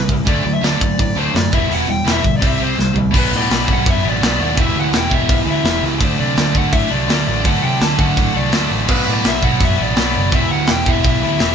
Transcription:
0.08 picked electric bass C#2, distorted electric guitar C3 G3, kick
0.25 picked electric bass D2, distorted electric guitar D3 F#3 A3 D4, kick, open hi-hat
0.29 lead electric guitar D5
0.44 picked electric bass D2, distorted electric guitar D3 F#3 A3
0.54 lead electric guitar E5
0.61 picked electric bass D2, distorted electric guitar D3 F#3 A3, lead electric guitar D5, snare, open hi-hat
0.65 distorted electric guitar D4
0.81 picked electric bass D2, distorted electric guitar D3 F#3 A3, lead electric guitar D5, kick
0.98 picked electric bass A2, distorted electric guitar D3 F#3 A3, lead electric guitar D5, kick, open hi-hat
1.15 picked electric bass D2, distorted electric guitar D3 F#3 A3 D4, lead electric guitar C5
1.34 picked electric bass F#2, distorted electric guitar D3 F#3 A3, lead electric guitar D5, snare, open hi-hat
1.52 picked electric bass E1, distorted electric guitar E2 B2 E3 G3 B3, lead electric guitar E5, kick
1.68 picked electric bass E1, distorted electric guitar E2 B2 E3 G3 B3, open hi-hat
1.74 lead electric guitar F#5
1.88 picked electric bass E1, distorted electric guitar E2 B2 E3 G3, lead electric guitar G5
2.04 picked electric bass E1, distorted electric guitar E2 B2 E3 G3 B3, snare, open hi-hat
2.11 lead electric guitar E5
2.22 picked electric bass D2, distorted electric guitar E2 B2 E3 G3, kick
2.37 lead electric guitar D5
2.41 picked electric bass C2, distorted electric guitar C3 G3 C4, kick, open hi-hat
2.47 lead electric guitar E5
2.59 picked electric bass C2, distorted electric guitar C3 G3 C4, lead electric guitar C5
2.78 picked electric bass C2, distorted electric guitar C3 G3, snare
2.93 picked electric bass C2, distorted electric guitar C3 G3, floor tom
3.10 picked electric bass B1, distorted electric guitar B2 F#3 B3 D4 F#4, kick
3.15 lead electric guitar B4, crash
3.32 picked electric bass A2
3.36 lead electric guitar D5
3.51 picked electric bass B1, snare, open hi-hat
3.65 picked electric bass B1, distorted electric guitar B2 F#3 B3 D4 F#4, kick
3.73 lead electric guitar F#5
3.86 picked electric bass F#2, lead electric guitar E5, kick, open hi-hat
4.03 picked electric bass A1, distorted electric guitar B2 F#3 B3
4.09 lead electric guitar D5
4.20 picked electric bass B1, distorted electric guitar B2 F#3 B3 D4 F#4, snare, open hi-hat
4.27 lead electric guitar D5
4.39 picked electric bass D#2
4.44 lead electric guitar D5
4.55 picked electric bass E1, distorted electric guitar E2 B2 E3 B3 E4, kick, open hi-hat
4.59 distorted electric guitar G4, lead electric guitar E5
4.75 picked electric bass D2
4.79 lead electric guitar F#5
4.93 picked electric bass E1, snare, open hi-hat
4.97 lead electric guitar G5
5.08 picked electric bass E1, distorted electric guitar E3 B3 E4 G4, kick
5.14 lead electric guitar E5
5.29 picked electric bass B1, kick, open hi-hat
5.33 lead electric guitar E5
5.45 picked electric bass D2, distorted electric guitar E2 B2 E3
5.51 lead electric guitar E5
5.62 picked electric bass E1, distorted electric guitar E2 B2 E3 B3, snare, open hi-hat
5.67 distorted electric guitar E4 G4
5.83 picked electric bass C#2
5.99 picked electric bass D2, distorted electric guitar D3 F#3 A3 D4 F#4, kick, open hi-hat
6.05 lead electric guitar C5
6.20 picked electric bass C3, lead electric guitar D5
6.37 picked electric bass D2, snare, open hi-hat
6.53 picked electric bass D2, distorted electric guitar D3 F#3 A3 D4 F#4, kick
6.57 lead electric guitar F#5
6.73 picked electric bass A2, lead electric guitar E5, kick, open hi-hat
6.90 picked electric bass C2, distorted electric guitar D3 A3 D4, lead electric guitar D5
7.06 picked electric bass D2, distorted electric guitar D3 F#3 A3 D4 F#4, snare, open hi-hat
7.27 picked electric bass A1, lead electric guitar D5
7.43 picked electric bass D2, distorted electric guitar D3 F#3 A3 D4 F#4, lead electric guitar F#5, kick, open hi-hat
7.63 picked electric bass C3, lead electric guitar G5
7.81 picked electric bass D2, lead electric guitar A5, snare, open hi-hat
7.97 picked electric bass D2, distorted electric guitar D3 F#3 A3 D4 F#4, lead electric guitar F#5, kick
8.17 picked electric bass A2, kick, open hi-hat
8.34 picked electric bass C2, distorted electric guitar D3 A3 D4, lead electric guitar D5
8.50 picked electric bass D2, distorted electric guitar D3 F#3 A3 D4 F#4, snare, open hi-hat
8.72 picked electric bass A1
8.87 picked electric bass B1, distorted electric guitar B2 F#3 B3 D4 F#4, lead electric guitar B4, kick, crash
9.08 picked electric bass A2, lead electric guitar D5
9.24 picked electric bass B1, lead electric guitar E5, snare, open hi-hat
9.40 picked electric bass B1, distorted electric guitar B2 F#3 B3 D4 F#4, kick
9.44 lead electric guitar F#5
9.60 picked electric bass F#2, kick, open hi-hat
9.64 lead electric guitar E5
9.76 picked electric bass A1, distorted electric guitar B2 F#3 B3
9.83 lead electric guitar D5
9.95 picked electric bass B1, distorted electric guitar B2 F#3 B3 D4 F#4, snare, open hi-hat
10.16 picked electric bass F#1, lead electric guitar D5
10.30 picked electric bass E1, distorted electric guitar E2 B2 E3 B3 E4 G4, kick, open hi-hat
10.35 lead electric guitar E5
10.51 picked electric bass D2, lead electric guitar F#5
10.67 picked electric bass E1, snare, open hi-hat
10.71 lead electric guitar G5
10.85 picked electric bass E1, distorted electric guitar E3 B3 E4 G4, lead electric guitar E5, kick
11.04 picked electric bass B1, lead electric guitar E5, kick, open hi-hat
11.20 picked electric bass D2, distorted electric guitar B2 E3, lead electric guitar E5
11.24 distorted electric guitar E2
11.39 picked electric bass E1, distorted electric guitar E2 B2 E3 B3 E4 G4, snare, open hi-hat

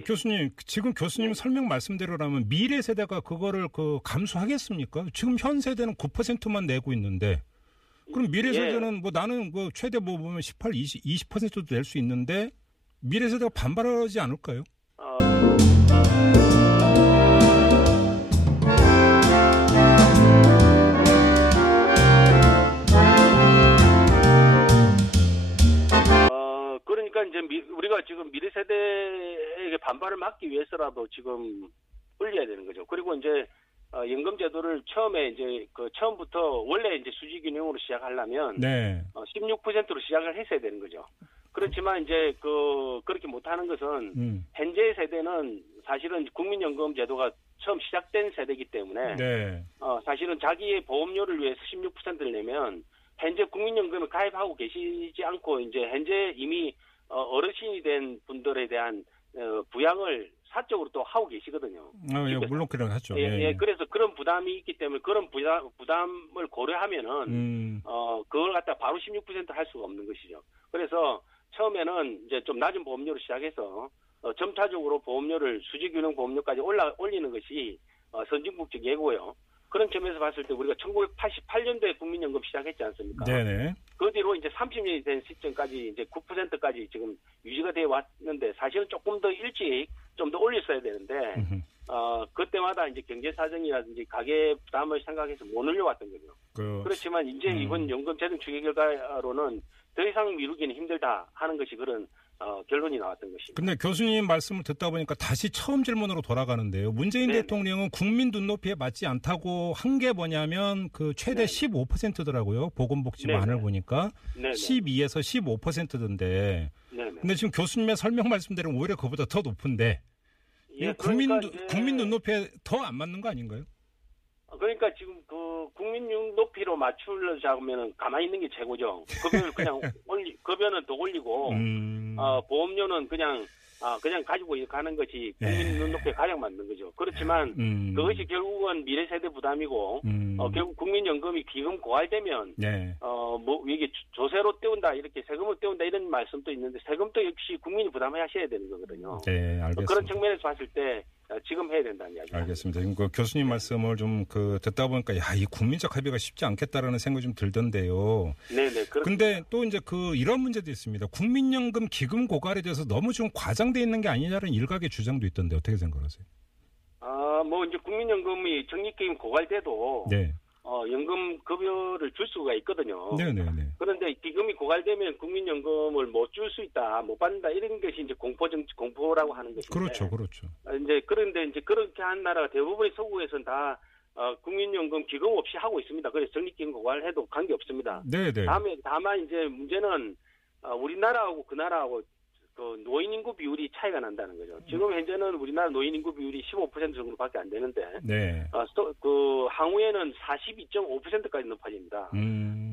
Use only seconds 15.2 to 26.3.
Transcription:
Already playing: upright bass G1, trombone section D3 F3 C4, saxophone section A#3 F4 A4 C5
15.42 grand piano A#3 D4 F4 G4 A4
15.59 upright bass F1, kick, snare, hi-hat pedal, ride
15.88 trombone section F3 A#3 D4, saxophone section A#3 F4 A4 D5, ride
16.03 upright bass A1, saxophone section A3 D4 F4 C5, trombone section C4, kick, ride
16.33 trombone section F3 A#3 D4, grand piano A#3 D4 F4 G4 A4, saxophone section A#3 F4 A4 D5, kick, crash
16.50 upright bass A#1, hi-hat pedal
16.79 trombone section G3 A#3 E4, saxophone section C#4 G4 A#4 E5, ride
16.95 upright bass C2, grand piano A#3 C#4 E4 G4 C5, kick, ride
17.40 upright bass C#2, kick, snare, hi-hat pedal, ride
17.70 grand piano A#3 C#4 E4 G4 C5, ride
17.86 upright bass G2, kick, ride
18.16 muted upright bass stroke
18.31 upright bass E2, hi-hat pedal, mid tom
18.47 mid tom
18.61 trombone section A3, mid tom
18.66 trumpet section F4 A#4 C#5 A5
18.77 upright bass F2, trombone section C4 E4 G4, kick, crash
18.81 trumpet section E4 A4 C5 G5
19.22 upright bass D2, trombone section A3 C4 F4, kick, hi-hat pedal, ride
19.26 trumpet section C4 G4 A4 F5
19.52 ride
19.68 upright bass C2, trombone section A3 C4 E4, kick, ride
19.73 trumpet section C4 G4 A4 E5
19.98 trombone section C4, snare, ride
20.02 trombone section E3 A3, trumpet section A3 E4 G4 C5
20.13 upright bass A1, hi-hat pedal
20.43 trombone section E3 G3 B3 D4 E4, trumpet section B3 F#4 G4 D5, ride
20.60 upright bass E2, kick, ride
20.92 trombone section G3 B3 D4, trumpet section B3 F#4 G4 D5
21.03 upright bass C#2, trombone section E3 G3 D4 F#4, kick, hi-hat pedal, ride
21.36 ride
21.51 upright bass D#2, trombone section A#3 C#4 F4, trumpet section C#4 G4 A#4 F5, kick, ride
21.84 trombone section A#3 C#4 G4, trumpet section F4 A#4 C#5 G5
21.93 upright bass C2, trombone section F3 C#4 D#4 G4, kick, hi-hat pedal, ride
22.26 trumpet section C4, ride
22.30 trombone section A3 C4 F4, trumpet section A4 E5 F5
22.40 upright bass D2, trombone section F3 D4 E4 C5, kick, ride
22.87 upright bass E2, trombone section C3 F3 A3, kick, hi-hat pedal, ride
22.93 trumpet section F4 C5 E5 A5
23.15 trombone section F3 D4 E4 C5, muted upright bass stroke, snare, ride
23.33 upright bass C2, trombone section A3 C4 G4, trumpet section F4 C5 E5 G5, kick
23.63 kick
23.78 upright bass F2, trombone section A3 C4 F4, trumpet section E4, kick, snare, hi-hat pedal, ride
23.82 trumpet section C4 A4 F5
24.07 trombone section A#3 D#4 G4, trumpet section D#4 A#4, kick, ride
24.11 trumpet section D5 G5
24.23 upright bass C3, kick, ride
24.51 trombone section A#3 D4 D#4 C5, muted upright bass stroke
24.69 upright bass A#2, kick, hi-hat pedal, ride
24.84 upright bass G2
24.98 upright bass D#2, ride
25.13 upright bass F2, kick, ride
25.59 upright bass D#2, kick, hi-hat pedal, ride
25.89 trombone section C3 D#3 A3, trumpet section F#4 C5 D#5 A5, ride
26.05 upright bass D2, trombone section A3 D4 G4, trumpet section F4 C5 D5 G5, kick, ride

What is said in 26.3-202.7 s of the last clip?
어, 그러니까 이제 미- 우리가 지금 미래 세대에게 반발을 막기 위해서라도 지금 올려야 되는 거죠. 그리고 이제 어, 연금 제도를 처음에 이제 그 처음부터 원래 이제 수지 균형으로 시작하려면 네. 어, 16%로 시작을 했어야 되는 거죠. 그렇지만 이제 그 그렇게 못하는 것은 음. 현재 세대는 사실은 국민연금 제도가 처음 시작된 세대이기 때문에 네. 어, 사실은 자기의 보험료를 위해서 16%를 내면 현재 국민연금을 가입하고 계시지 않고 이제 현재 이미 어, 어르신이 된 분들에 대한 어, 부양을 사적으로 또 하고 계시거든요. 아, 예, 물론 그런 하죠. 예, 예, 그래서 그런 부담이 있기 때문에 그런 부담, 부담을 고려하면은 음. 어, 그걸 갖다 바로 16%할 수가 없는 것이죠. 그래서 처음에는 이제 좀 낮은 보험료로 시작해서 어, 점차적으로 보험료를 수직균형 보험료까지 올라 올리는 것이 어, 선진국적 예고요. 그런 점에서 봤을 때 우리가 1988년도에 국민연금 시작했지 않습니까? 네네. 그 뒤로 이제 30년이 된 시점까지 이제 9%까지 지금 유지가 돼 왔는데 사실은 조금 더 일찍 좀 더 올렸어야 되는데 음흠. 어 그때마다 이제 경제 사정이라든지 가계 부담을 생각해서 못 올려왔던 거죠. 그 그렇지만 이제 음. 이번 연금 재정 추계 결과로는 더 이상 미루기는 힘들다 하는 것이 그런 어, 결론이 나왔던 것입니다. 근데 교수님 말씀을 듣다 보니까 다시 처음 질문으로 돌아가는데요. 문재인 네네. 대통령은 국민 눈높이에 맞지 않다고 한 게 뭐냐면 그 최대 네네. 15%더라고요. 보건복지만을 네네. 보니까 네네. 12에서 15%던데. 네네. 근데 지금 교수님의 설명 말씀대로 오히려 그보다 더 높은데 예, 국민 그러니까 눈- 이제- 국민 눈높이에 더 안 맞는 거 아닌가요? 그러니까 지금 그 국민 눈높이로 맞추려자면은 가만히 있는 게 최고죠. 급여를 그냥 올리 급여는 더 올리고 음. 어, 보험료는 그냥 아 그냥 가지고 가는 것이 국민 예. 눈높이에 가장 맞는 거죠. 그렇지만 음. 그것이 결국은 미래 세대 부담이고 음. 어, 결국 국민연금이 기금 고갈되면 네. 어, 뭐, 이게 조- 조세로 떼운다, 이렇게 세금을 떼운다, 이런 말씀도 있는데, 세금도 역시 국민이 부담하셔야 되는 거거든요. 네, 알겠습니다. 그런 측면에서 봤을 때, 어, 지금 해야 된다는 이야기입니다. 알겠습니다. 지금 그 교수님 말씀을 좀 그 듣다 보니까 야, 이 국민적 합의가 쉽지 않겠다라는 생각이 좀 들던데요. 네네. 그렇 근데 또 이제 그 이런 문제도 있습니다. 국민연금 기금 고갈에 대해서 너무 좀 과장돼 있는 게 아니냐는 일각의 주장도 있던데 어떻게 생각하세요? 아, 뭐, 이제 국민연금이 적립기금 고갈돼도, 네. 어, 연금 급여를 줄 수가 있거든요. 네, 네, 네. 그런데 기금이 고갈되면 국민연금을 못 줄 수 있다, 못 받는다, 이런 것이 이제 공포정, 공포라고 하는 것인데. 그렇죠, 그렇죠. 아, 이제 그런데 이제 그렇게 한 나라가 대부분의 서구에서는 다 어, 국민연금 기금 없이 하고 있습니다. 그래서 적립기금 고갈해도 관계 없습니다. 네, 네. 다음에 다만 이제 문제는 어, 우리나라하고 그 나라하고 그 노인 인구 비율이 차이가 난다는 거죠. 지금 현재는 우리나라 노인 인구 비율이 15% 정도밖에 안 되는데 네. 어, 또, 그 항우에는 42.5%까지 높아집니다. 음.